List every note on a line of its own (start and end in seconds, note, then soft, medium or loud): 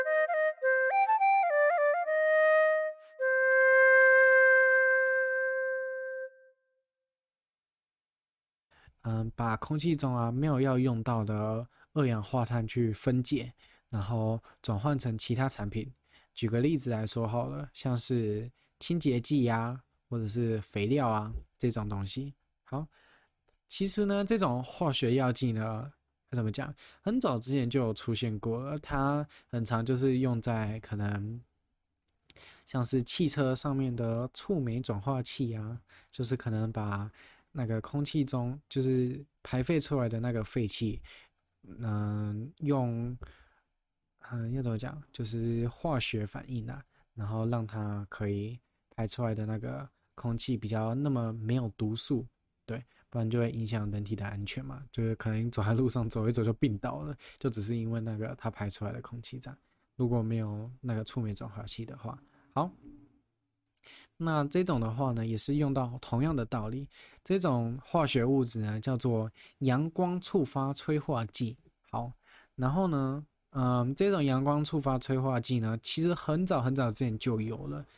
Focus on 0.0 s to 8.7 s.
0.05 0.25 D#5 medium
0.28 0.35 F5 medium
0.34 0.49 D#5 loud
0.62 0.92 C5 loud
0.91 1.06 G5 loud
1.08 1.19 A5 medium
1.20 1.45 G5 loud
1.43 1.52 F5 medium
1.50 1.72 D5 medium
1.70 1.79 F5 medium
1.78 1.95 D5 medium
1.94 2.05 F5 medium
2.06 2.88 D#5 loud
3.19 6.25 C5 loud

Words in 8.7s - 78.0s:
嗯把空气中啊没有要用到的二氧化碳去分解，然后转换成其他产品。举个例子来说好了，像是清洁剂呀。或者是肥料啊这种东西，好，其实呢，这种化学药剂呢，怎么讲？很早之前就有出现过，它很常就是用在可能像是汽车上面的触媒转化器啊，就是可能把那个空气中就是排废出来的那个废气，嗯、用嗯要怎么讲？就是化学反应啊，然后让它可以排出来的那个。空气比较那么没有毒素，对，不然就会影响人体的安全嘛。就是可能走在路上走一走就病倒了，就只是因为那个它排出来的空气这样。如果没有那个触媒转化器的话，好，那这种的话呢，也是用到同样的道理。这种化学物质呢，叫做阳光触发催化剂。好，然后呢，嗯，这种阳光触发催化剂呢，其实很早很早之前就有了，